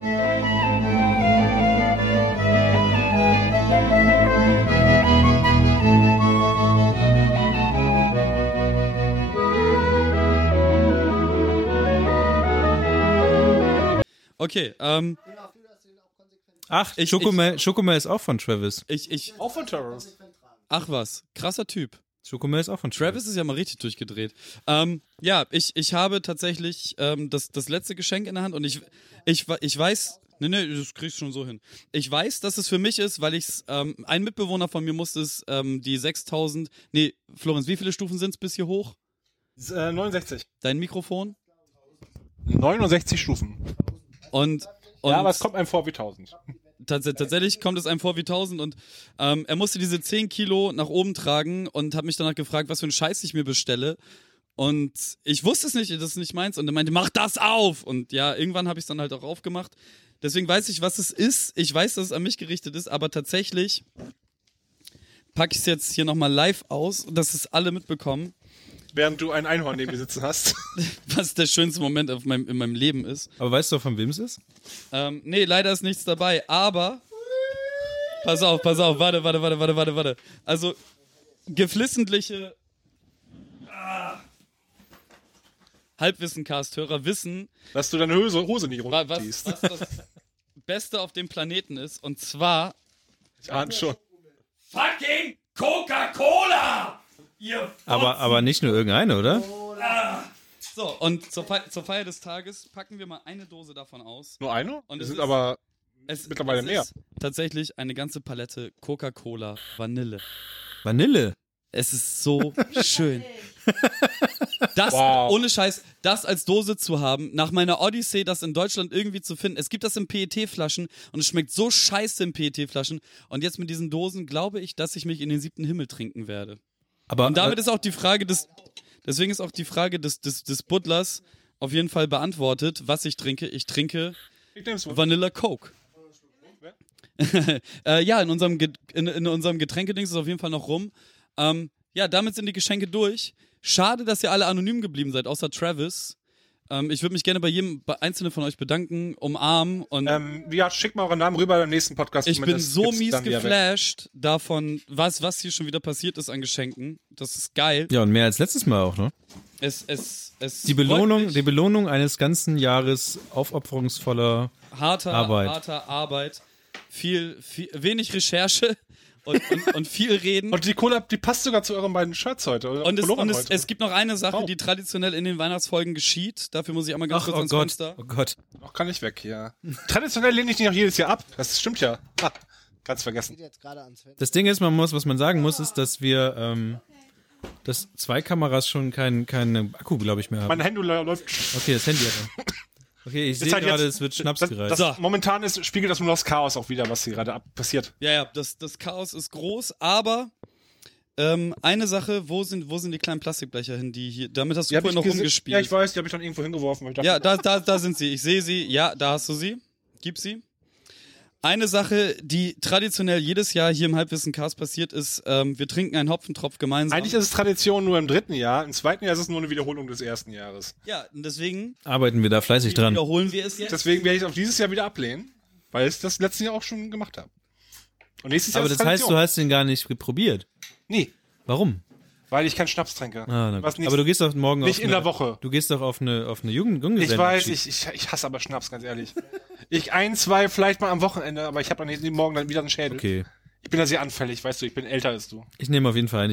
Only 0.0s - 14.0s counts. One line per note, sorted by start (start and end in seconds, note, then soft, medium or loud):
0.02 2.32 A1 soft
0.02 2.32 A2 soft
0.02 0.21 A3 soft
0.02 0.20 A4 soft
0.02 0.38 E5 medium
0.02 0.20 E5 soft
0.21 0.42 C4 soft
0.21 0.41 E4 soft
0.21 0.41 C5 soft
0.41 0.61 A3 soft
0.41 0.60 A4 soft
0.41 0.60 E5 soft
0.41 0.61 B5 medium
0.61 0.81 C4 soft
0.61 0.80 E4 soft
0.61 0.80 C5 soft
0.61 0.81 A5 medium
0.80 0.99 A3 soft
0.80 0.99 A4 soft
0.80 0.98 E5 soft
0.80 1.19 G5 medium
1.00 1.20 C4 soft
1.00 1.20 E4 soft
1.00 1.20 C5 soft
1.18 1.38 A3 soft
1.18 1.37 B4 soft
1.18 1.38 F5 soft
1.18 1.39 F5 medium
1.39 1.58 B3 soft
1.39 1.58 A4 soft
1.39 1.58 D5 soft
1.39 1.58 G5 medium
1.58 1.77 A3 soft
1.58 1.78 B4 soft
1.58 1.97 F5 medium
1.58 1.78 F5 soft
1.78 1.97 B3 soft
1.78 1.97 A4 soft
1.78 1.97 D5 soft
1.97 2.15 A3 soft
1.97 2.15 B4 soft
1.97 2.35 D5 medium
1.97 2.16 F5 soft
2.16 2.36 B3 soft
2.16 2.35 A4 soft
2.16 2.36 D5 soft
2.36 3.49 G#1 soft
2.36 3.49 G#2 medium
2.36 2.54 G#3 soft
2.36 2.54 B4 soft
2.36 2.54 E5 soft
2.36 2.74 E5 medium
2.54 2.74 B3 soft
2.54 2.73 G#4 soft
2.54 2.74 D5 soft
2.73 2.93 G#3 soft
2.73 2.93 B4 soft
2.73 2.94 E5 soft
2.73 2.93 B5 medium
2.93 3.13 B3 soft
2.93 3.13 G#4 soft
2.93 3.13 D5 soft
2.93 3.13 A5 medium
3.13 3.31 G#3 soft
3.13 3.31 B4 soft
3.13 3.31 E5 soft
3.13 3.52 G#5 medium
3.32 3.51 B3 soft
3.32 3.51 G#4 soft
3.32 3.52 D5 soft
3.51 4.66 A1 medium
3.51 4.67 A2 medium
3.51 3.69 A3 soft
3.51 3.69 A4 soft
3.51 3.58 E5 medium
3.51 3.69 E5 soft
3.71 3.90 C4 soft
3.71 3.90 E4 soft
3.71 3.90 C5 soft
3.71 3.77 F5 medium
3.89 4.09 A3 medium
3.89 4.09 A4 soft
3.89 4.27 E5 medium
3.89 4.09 E5 soft
4.08 4.28 C4 soft
4.08 4.28 E4 soft
4.08 4.28 C5 soft
4.28 4.46 A3 medium
4.28 4.46 A4 medium
4.28 4.66 C5 medium
4.28 4.46 E5 soft
4.48 4.67 C4 soft
4.48 4.67 E4 soft
4.48 4.67 C5 soft
4.66 5.00 E1 medium
4.66 5.00 E2 medium
4.66 4.85 B3 soft
4.66 4.84 G#4 medium
4.66 5.03 E5 medium
4.66 4.85 E5 soft
4.85 5.04 B3 soft
4.85 5.04 G#4 soft
4.85 5.04 E5 soft
5.04 5.38 E1 medium
5.04 5.38 E2 medium
5.04 5.22 B3 soft
5.04 5.24 G#4 soft
5.04 5.23 E5 medium
5.04 5.23 B5 medium
5.23 5.42 B3 soft
5.23 5.42 G#4 soft
5.23 5.43 E5 medium
5.23 5.29 C#6 medium
5.43 5.77 E1 medium
5.43 5.77 E2 medium
5.43 5.61 B3 soft
5.43 5.62 G#4 medium
5.43 5.62 E5 soft
5.43 5.50 B5 medium
5.62 5.81 B3 soft
5.62 5.82 G#4 medium
5.62 5.81 E5 soft
5.75 5.82 B5 medium
5.80 6.15 A1 medium
5.80 6.16 A2 medium
5.80 6.00 A3 medium
5.80 5.99 A4 medium
5.80 6.00 E5 soft
5.80 6.19 A5 medium
6.01 6.20 A3 soft
6.01 6.18 A4 soft
6.01 6.19 E5 soft
6.19 6.53 A1 medium
6.19 6.53 A2 medium
6.19 6.38 A3 soft
6.19 6.38 A4 soft
6.19 6.38 E5 soft
6.19 6.75 C#6 medium
6.39 6.56 A3 soft
6.39 6.55 A4 soft
6.39 6.56 E5 soft
6.56 6.91 A1 medium
6.56 6.92 A2 medium
6.56 6.75 A3 soft
6.56 6.73 A4 soft
6.56 6.76 E5 soft
6.75 6.95 A3 soft
6.75 6.94 A4 soft
6.75 6.96 E5 soft
6.94 7.30 B1 medium
6.94 7.30 B2 medium
6.94 7.13 A3 soft
6.94 7.12 F#4 soft
6.94 7.15 D#5 soft
6.94 7.32 D#5 medium
7.13 7.33 A3 soft
7.13 7.30 F#4 soft
7.13 7.34 D#5 soft
7.31 7.69 B1 soft
7.31 7.69 B2 soft
7.31 7.52 A3 soft
7.31 7.50 F#4 soft
7.31 7.53 D#5 soft
7.31 7.54 B5 medium
7.51 7.73 A3 soft
7.51 7.72 F#4 soft
7.51 7.74 D#5 soft
7.51 7.74 A5 medium
7.72 8.09 C#2 soft
7.72 8.10 C#3 soft
7.72 7.91 G#3 soft
7.72 7.91 E4 soft
7.72 7.94 E5 soft
7.72 8.12 G#5 medium
7.92 8.13 G#3 soft
7.92 8.13 E4 soft
7.92 8.14 E5 soft
8.13 8.49 B1 soft
8.13 8.50 B2 soft
8.13 8.33 B3 soft
8.13 8.33 F#4 soft
8.13 8.35 B4 soft
8.13 9.12 D#5 soft
8.34 8.53 B3 soft
8.34 8.52 F#4 soft
8.34 8.54 B4 soft
8.53 8.89 B1 soft
8.53 8.89 B2 soft
8.53 8.73 B3 soft
8.53 8.73 F#4 soft
8.53 8.74 B4 soft
8.74 8.93 B3 soft
8.74 8.94 F#4 soft
8.74 8.94 B4 soft
8.94 9.30 B1 soft
8.94 9.30 B2 soft
8.94 9.13 B3 soft
8.94 9.13 F#4 soft
8.94 9.13 B4 soft
9.14 9.34 B3 soft
9.14 9.34 F#4 soft
9.14 9.34 B4 soft
9.34 11.64 E2 soft
9.34 9.53 G#3 soft
9.34 9.53 E4 soft
9.34 9.53 G#4 medium
9.34 10.08 B4 soft
9.34 9.53 B4 soft
9.53 9.74 B3 soft
9.53 9.73 G#4 soft
9.53 9.74 G#4 soft
9.53 9.75 A4 medium
9.73 9.93 G#3 soft
9.73 9.93 E4 soft
9.73 9.93 B4 soft
9.73 10.15 B4 medium
9.93 10.12 B3 soft
9.93 10.12 G#4 soft
10.11 10.30 G#3 soft
10.11 10.30 E4 soft
10.11 10.51 G#4 soft
10.11 10.30 B4 soft
10.11 10.53 E5 soft
10.31 10.50 B3 soft
10.31 10.51 G#4 soft
10.50 10.68 F#3 soft
10.50 10.69 C#4 soft
10.50 10.69 E4 soft
10.50 11.65 E4 soft
10.50 10.91 C#5 medium
10.70 10.89 A3 soft
10.70 10.90 E4 soft
10.70 10.90 F#4 soft
10.89 11.09 F#3 soft
10.89 11.09 C#4 soft
10.89 11.09 E4 soft
10.89 11.09 B4 medium
11.08 11.28 A3 soft
11.08 11.29 E4 soft
11.08 11.29 F#4 soft
11.08 11.30 G#4 soft
11.28 11.46 F#3 soft
11.28 11.47 C#4 soft
11.28 11.47 E4 soft
11.28 11.68 A4 soft
11.48 11.67 A3 soft
11.48 11.68 E4 soft
11.48 11.68 F#4 soft
11.67 12.80 D#2 soft
11.67 11.85 F#3 soft
11.67 11.85 B3 soft
11.67 11.86 D#4 soft
11.67 12.05 F#4 soft
11.67 11.85 B4 medium
11.86 12.05 A3 soft
11.86 12.05 D#4 soft
11.86 12.06 F#4 soft
11.86 11.95 C#5 medium
12.05 12.25 F#3 soft
12.05 12.25 B3 soft
12.05 12.25 D#4 soft
12.05 12.45 B4 soft
12.05 12.45 D#5 medium
12.24 12.44 A3 soft
12.24 12.44 D#4 soft
12.24 12.45 F#4 soft
12.43 12.62 F#3 soft
12.43 12.62 B3 soft
12.43 12.62 D#4 soft
12.43 12.82 A4 medium
12.43 12.62 F#5 medium
12.63 12.83 A3 soft
12.63 12.83 D#4 soft
12.63 12.83 F#4 soft
12.63 12.72 D#5 medium
12.81 13.97 E2 soft
12.81 13.01 E3 soft
12.81 13.00 B3 soft
12.81 13.01 G#4 soft
12.81 13.59 G#4 medium
12.81 13.19 E5 medium
13.02 13.21 G#3 soft
13.02 13.21 E4 soft
13.21 13.40 E3 soft
13.21 13.40 B3 soft
13.21 13.40 G#4 soft
13.21 13.61 C#5 medium
13.40 13.59 G#3 soft
13.40 13.59 E4 soft
13.40 13.60 E4 soft
13.58 13.77 E3 soft
13.58 13.76 B3 soft
13.58 13.97 F#4 medium
13.58 13.77 G#4 soft
13.58 13.80 B4 medium
13.78 13.98 G#3 soft
13.78 13.97 E4 soft
13.78 13.97 D#5 medium
13.97 14.02 A1 medium
13.97 14.02 A3 soft
13.97 14.02 C#4 soft
13.97 14.02 E4 medium
13.97 14.02 C#5 medium